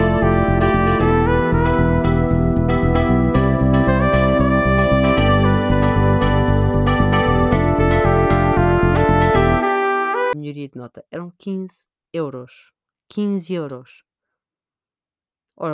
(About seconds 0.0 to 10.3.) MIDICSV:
0, 0, Header, 1, 4, 480
1, 0, Start_track
1, 0, Tempo, 521739
1, 1157, Time_signature, 4, 2, 24, 8
1, 9504, End_track
2, 0, Start_track
2, 0, Title_t, "Flugelhorn"
2, 0, Program_c, 0, 56
2, 0, Note_on_c, 0, 69, 93
2, 208, Note_on_c, 0, 67, 90
2, 222, Note_off_c, 0, 69, 0
2, 563, Note_off_c, 0, 67, 0
2, 567, Note_on_c, 0, 67, 92
2, 897, Note_off_c, 0, 67, 0
2, 929, Note_on_c, 0, 69, 99
2, 1169, Note_on_c, 0, 71, 111
2, 1183, Note_off_c, 0, 69, 0
2, 1403, Note_off_c, 0, 71, 0
2, 1410, Note_on_c, 0, 71, 97
2, 1850, Note_off_c, 0, 71, 0
2, 3567, Note_on_c, 0, 72, 97
2, 3689, Note_on_c, 0, 74, 112
2, 3703, Note_off_c, 0, 72, 0
2, 4043, Note_off_c, 0, 74, 0
2, 4051, Note_on_c, 0, 74, 111
2, 5012, Note_on_c, 0, 71, 92
2, 5026, Note_off_c, 0, 74, 0
2, 5245, Note_off_c, 0, 71, 0
2, 5254, Note_on_c, 0, 71, 87
2, 5929, Note_off_c, 0, 71, 0
2, 7168, Note_on_c, 0, 69, 89
2, 7408, Note_on_c, 0, 67, 91
2, 7422, Note_off_c, 0, 69, 0
2, 7888, Note_on_c, 0, 65, 94
2, 7902, Note_off_c, 0, 67, 0
2, 8249, Note_on_c, 0, 69, 104
2, 8263, Note_off_c, 0, 65, 0
2, 8610, Note_on_c, 0, 67, 99
2, 8623, Note_off_c, 0, 69, 0
2, 8844, Note_off_c, 0, 67, 0
2, 8852, Note_on_c, 0, 67, 102
2, 9335, Note_on_c, 0, 71, 103
2, 9349, Note_off_c, 0, 67, 0
2, 9504, Note_off_c, 0, 71, 0
2, 9504, End_track
3, 0, Start_track
3, 0, Title_t, "Tine electric piano"
3, 0, Program_c, 1, 4
3, 0, Control_c, 1, 64, 127
3, 0, Note_on_c, 1, 57, 74
3, 0, Note_on_c, 1, 64, 70
3, 0, Note_on_c, 1, 65, 68
3, 0, Note_on_c, 1, 74, 77
3, 467, Note_off_c, 1, 57, 0
3, 469, Note_off_c, 1, 64, 0
3, 471, Note_off_c, 1, 65, 0
3, 472, Note_off_c, 1, 74, 0
3, 553, Note_on_c, 1, 57, 69
3, 556, Note_on_c, 1, 64, 65
3, 560, Note_on_c, 1, 65, 65
3, 565, Note_on_c, 1, 74, 81
3, 760, Note_off_c, 1, 57, 0
3, 761, Note_off_c, 1, 64, 0
3, 764, Note_off_c, 1, 65, 0
3, 766, Note_off_c, 1, 74, 0
3, 792, Note_on_c, 1, 57, 75
3, 796, Note_on_c, 1, 64, 68
3, 800, Note_on_c, 1, 65, 67
3, 804, Note_on_c, 1, 74, 78
3, 905, Note_off_c, 1, 64, 0
3, 913, Note_on_c, 1, 59, 80
3, 915, Note_off_c, 1, 57, 0
3, 916, Note_on_c, 1, 64, 69
3, 918, Note_on_c, 1, 52, 61
3, 919, Note_off_c, 1, 65, 0
3, 919, Note_on_c, 1, 67, 74
3, 921, Note_off_c, 1, 74, 0
3, 923, Note_on_c, 1, 76, 83
3, 928, Control_c, 1, 64, 0
3, 1085, Control_c, 1, 64, 127
3, 1427, Note_off_c, 1, 59, 0
3, 1428, Note_off_c, 1, 64, 0
3, 1430, Note_off_c, 1, 67, 0
3, 1432, Note_off_c, 1, 76, 0
3, 1513, Note_on_c, 1, 59, 72
3, 1516, Note_on_c, 1, 64, 67
3, 1521, Note_on_c, 1, 67, 69
3, 1524, Note_on_c, 1, 76, 81
3, 1601, Note_off_c, 1, 52, 0
3, 1822, Note_off_c, 1, 59, 0
3, 1824, Note_off_c, 1, 64, 0
3, 1826, Note_off_c, 1, 67, 0
3, 1827, Note_off_c, 1, 76, 0
3, 1872, Note_on_c, 1, 59, 70
3, 1876, Note_on_c, 1, 64, 66
3, 1880, Note_on_c, 1, 67, 68
3, 1883, Note_on_c, 1, 76, 81
3, 2386, Note_off_c, 1, 59, 0
3, 2388, Note_off_c, 1, 64, 0
3, 2390, Note_off_c, 1, 67, 0
3, 2392, Note_off_c, 1, 76, 0
3, 2471, Note_on_c, 1, 59, 85
3, 2474, Note_on_c, 1, 64, 80
3, 2477, Note_on_c, 1, 67, 76
3, 2482, Note_on_c, 1, 76, 94
3, 2679, Note_off_c, 1, 59, 0
3, 2680, Note_off_c, 1, 64, 0
3, 2682, Note_off_c, 1, 67, 0
3, 2684, Note_off_c, 1, 76, 0
3, 2710, Note_on_c, 1, 59, 83
3, 2713, Note_on_c, 1, 64, 78
3, 2717, Note_on_c, 1, 67, 78
3, 2720, Note_on_c, 1, 76, 96
3, 3021, Note_off_c, 1, 59, 0
3, 3022, Note_off_c, 1, 64, 0
3, 3024, Note_off_c, 1, 67, 0
3, 3026, Note_off_c, 1, 76, 0
3, 3073, Note_on_c, 1, 60, 87
3, 3076, Note_on_c, 1, 64, 79
3, 3078, Note_on_c, 1, 48, 77
3, 3079, Note_on_c, 1, 67, 83
3, 3083, Note_on_c, 1, 74, 96
3, 3087, Control_c, 1, 64, 0
3, 3264, Control_c, 1, 64, 127
3, 3382, Note_off_c, 1, 60, 0
3, 3383, Note_off_c, 1, 64, 0
3, 3385, Note_off_c, 1, 67, 0
3, 3387, Note_off_c, 1, 74, 0
3, 3431, Note_on_c, 1, 60, 69
3, 3435, Note_on_c, 1, 64, 68
3, 3438, Note_on_c, 1, 67, 67
3, 3442, Note_on_c, 1, 74, 80
3, 3741, Note_off_c, 1, 60, 0
3, 3743, Note_off_c, 1, 64, 0
3, 3745, Note_off_c, 1, 67, 0
3, 3747, Note_off_c, 1, 74, 0
3, 3761, Note_off_c, 1, 48, 0
3, 3793, Note_on_c, 1, 60, 74
3, 3797, Note_on_c, 1, 64, 70
3, 3801, Note_on_c, 1, 67, 69
3, 3804, Note_on_c, 1, 74, 85
3, 4307, Note_off_c, 1, 60, 0
3, 4309, Note_off_c, 1, 64, 0
3, 4311, Note_off_c, 1, 67, 0
3, 4312, Note_off_c, 1, 74, 0
3, 4394, Note_on_c, 1, 60, 74
3, 4398, Note_on_c, 1, 64, 66
3, 4401, Note_on_c, 1, 67, 63
3, 4406, Note_on_c, 1, 74, 75
3, 4600, Note_off_c, 1, 60, 0
3, 4602, Note_off_c, 1, 64, 0
3, 4604, Note_off_c, 1, 67, 0
3, 4606, Note_off_c, 1, 74, 0
3, 4631, Note_on_c, 1, 60, 91
3, 4635, Note_on_c, 1, 64, 82
3, 4639, Note_on_c, 1, 67, 85
3, 4643, Note_on_c, 1, 74, 99
3, 4745, Note_off_c, 1, 67, 0
3, 4752, Note_off_c, 1, 74, 0
3, 4753, Note_on_c, 1, 59, 98
3, 4754, Note_off_c, 1, 60, 0
3, 4756, Note_off_c, 1, 64, 0
3, 4756, Note_on_c, 1, 67, 87
3, 4758, Note_on_c, 1, 43, 79
3, 4760, Note_on_c, 1, 69, 87
3, 4763, Note_on_c, 1, 74, 104
3, 4769, Control_c, 1, 64, 0
3, 4928, Control_c, 1, 64, 127
3, 5267, Note_off_c, 1, 59, 0
3, 5268, Note_off_c, 1, 67, 0
3, 5270, Note_off_c, 1, 69, 0
3, 5272, Note_off_c, 1, 74, 0
3, 5351, Note_on_c, 1, 59, 75
3, 5356, Note_on_c, 1, 67, 68
3, 5359, Note_on_c, 1, 69, 69
3, 5362, Note_on_c, 1, 74, 83
3, 5441, Note_off_c, 1, 43, 0
3, 5661, Note_off_c, 1, 59, 0
3, 5664, Note_off_c, 1, 67, 0
3, 5665, Note_off_c, 1, 69, 0
3, 5667, Note_off_c, 1, 74, 0
3, 5711, Note_on_c, 1, 59, 76
3, 5715, Note_on_c, 1, 67, 66
3, 5719, Note_on_c, 1, 69, 70
3, 5723, Note_on_c, 1, 74, 86
3, 6226, Note_off_c, 1, 59, 0
3, 6228, Note_off_c, 1, 67, 0
3, 6230, Note_off_c, 1, 69, 0
3, 6232, Note_off_c, 1, 74, 0
3, 6312, Note_on_c, 1, 59, 86
3, 6316, Note_on_c, 1, 67, 82
3, 6319, Note_on_c, 1, 69, 79
3, 6323, Note_on_c, 1, 74, 95
3, 6519, Note_off_c, 1, 59, 0
3, 6521, Note_off_c, 1, 67, 0
3, 6523, Note_off_c, 1, 69, 0
3, 6525, Note_off_c, 1, 74, 0
3, 6551, Note_on_c, 1, 59, 94
3, 6555, Note_on_c, 1, 67, 85
3, 6558, Note_on_c, 1, 69, 85
3, 6562, Note_on_c, 1, 74, 97
3, 6861, Note_off_c, 1, 59, 0
3, 6863, Note_off_c, 1, 67, 0
3, 6865, Note_off_c, 1, 69, 0
3, 6867, Note_off_c, 1, 74, 0
3, 6911, Note_on_c, 1, 62, 94
3, 6915, Note_on_c, 1, 65, 77
3, 6919, Note_on_c, 1, 69, 85
3, 6923, Note_on_c, 1, 76, 98
3, 6931, Control_c, 1, 64, 0
3, 7105, Control_c, 1, 64, 127
3, 7221, Note_off_c, 1, 62, 0
3, 7223, Note_off_c, 1, 65, 0
3, 7225, Note_off_c, 1, 69, 0
3, 7227, Note_off_c, 1, 76, 0
3, 7270, Note_on_c, 1, 62, 74
3, 7274, Note_on_c, 1, 65, 71
3, 7278, Note_on_c, 1, 69, 69
3, 7282, Note_on_c, 1, 76, 87
3, 7581, Note_off_c, 1, 62, 0
3, 7583, Note_off_c, 1, 65, 0
3, 7584, Note_off_c, 1, 69, 0
3, 7587, Note_off_c, 1, 76, 0
3, 7629, Note_on_c, 1, 62, 75
3, 7633, Note_on_c, 1, 65, 67
3, 7636, Note_on_c, 1, 69, 66
3, 7640, Note_on_c, 1, 77, 86
3, 8145, Note_off_c, 1, 62, 0
3, 8147, Note_off_c, 1, 65, 0
3, 8149, Note_off_c, 1, 69, 0
3, 8150, Note_off_c, 1, 77, 0
3, 8229, Note_on_c, 1, 62, 71
3, 8233, Note_on_c, 1, 65, 69
3, 8235, Note_on_c, 1, 69, 65
3, 8239, Note_on_c, 1, 76, 83
3, 8438, Note_off_c, 1, 62, 0
3, 8440, Note_off_c, 1, 65, 0
3, 8441, Note_off_c, 1, 69, 0
3, 8443, Note_off_c, 1, 76, 0
3, 8469, Note_on_c, 1, 62, 74
3, 8473, Note_on_c, 1, 65, 68
3, 8478, Note_on_c, 1, 69, 71
3, 8482, Note_on_c, 1, 76, 86
3, 8589, Note_off_c, 1, 76, 0
3, 8589, Note_on_c, 1, 59, 79
3, 8594, Note_off_c, 1, 62, 0
3, 8594, Note_on_c, 1, 64, 69
3, 8595, Note_off_c, 1, 65, 0
3, 8596, Note_on_c, 1, 67, 74
3, 8598, Note_off_c, 1, 69, 0
3, 8600, Note_on_c, 1, 76, 90
3, 8607, Control_c, 1, 64, 0
3, 8702, Control_c, 1, 64, 127
3, 8798, Note_off_c, 1, 59, 0
3, 8800, Note_off_c, 1, 64, 0
3, 8801, Note_off_c, 1, 67, 0
3, 8803, Note_off_c, 1, 76, 0
3, 8851, Control_c, 1, 64, 0
3, 9504, End_track
4, 0, Start_track
4, 0, Title_t, "Fretless electric bass"
4, 0, Program_c, 2, 35
4, 0, Note_on_c, 2, 29, 100
4, 132, Note_off_c, 2, 29, 0
4, 200, Note_on_c, 2, 29, 102
4, 372, Note_off_c, 2, 29, 0
4, 439, Note_on_c, 2, 29, 100
4, 612, Note_off_c, 2, 29, 0
4, 679, Note_on_c, 2, 29, 101
4, 851, Note_off_c, 2, 29, 0
4, 917, Note_on_c, 2, 28, 93
4, 1263, Note_off_c, 2, 28, 0
4, 1398, Note_on_c, 2, 28, 88
4, 1571, Note_off_c, 2, 28, 0
4, 1640, Note_on_c, 2, 28, 99
4, 1812, Note_off_c, 2, 28, 0
4, 1878, Note_on_c, 2, 28, 100
4, 2051, Note_off_c, 2, 28, 0
4, 2120, Note_on_c, 2, 28, 98
4, 2292, Note_off_c, 2, 28, 0
4, 2357, Note_on_c, 2, 28, 99
4, 2530, Note_off_c, 2, 28, 0
4, 2598, Note_on_c, 2, 28, 95
4, 2771, Note_off_c, 2, 28, 0
4, 2840, Note_on_c, 2, 35, 85
4, 3012, Note_off_c, 2, 35, 0
4, 3079, Note_on_c, 2, 36, 104
4, 3251, Note_off_c, 2, 36, 0
4, 3318, Note_on_c, 2, 36, 93
4, 3490, Note_off_c, 2, 36, 0
4, 3558, Note_on_c, 2, 36, 94
4, 3731, Note_off_c, 2, 36, 0
4, 3799, Note_on_c, 2, 36, 99
4, 3971, Note_off_c, 2, 36, 0
4, 4039, Note_on_c, 2, 36, 106
4, 4211, Note_off_c, 2, 36, 0
4, 4276, Note_on_c, 2, 36, 99
4, 4450, Note_off_c, 2, 36, 0
4, 4518, Note_on_c, 2, 36, 99
4, 4691, Note_off_c, 2, 36, 0
4, 4757, Note_on_c, 2, 31, 97
4, 5103, Note_off_c, 2, 31, 0
4, 5238, Note_on_c, 2, 31, 91
4, 5411, Note_off_c, 2, 31, 0
4, 5479, Note_on_c, 2, 31, 105
4, 5651, Note_off_c, 2, 31, 0
4, 5717, Note_on_c, 2, 31, 106
4, 5890, Note_off_c, 2, 31, 0
4, 5959, Note_on_c, 2, 31, 100
4, 6131, Note_off_c, 2, 31, 0
4, 6199, Note_on_c, 2, 31, 88
4, 6371, Note_off_c, 2, 31, 0
4, 6436, Note_on_c, 2, 31, 107
4, 6609, Note_off_c, 2, 31, 0
4, 6676, Note_on_c, 2, 28, 83
4, 6849, Note_off_c, 2, 28, 0
4, 6917, Note_on_c, 2, 29, 104
4, 7090, Note_off_c, 2, 29, 0
4, 7157, Note_on_c, 2, 29, 94
4, 7330, Note_off_c, 2, 29, 0
4, 7398, Note_on_c, 2, 29, 92
4, 7571, Note_off_c, 2, 29, 0
4, 7638, Note_on_c, 2, 29, 109
4, 7811, Note_off_c, 2, 29, 0
4, 7879, Note_on_c, 2, 29, 105
4, 8052, Note_off_c, 2, 29, 0
4, 8118, Note_on_c, 2, 29, 104
4, 8290, Note_off_c, 2, 29, 0
4, 8357, Note_on_c, 2, 29, 107
4, 8530, Note_off_c, 2, 29, 0
4, 8596, Note_on_c, 2, 28, 94
4, 8769, Note_off_c, 2, 28, 0
4, 9504, End_track
0, 0, End_of_file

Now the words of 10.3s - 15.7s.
melhoria de nota, eram 15 euros. 15 euros. Ora,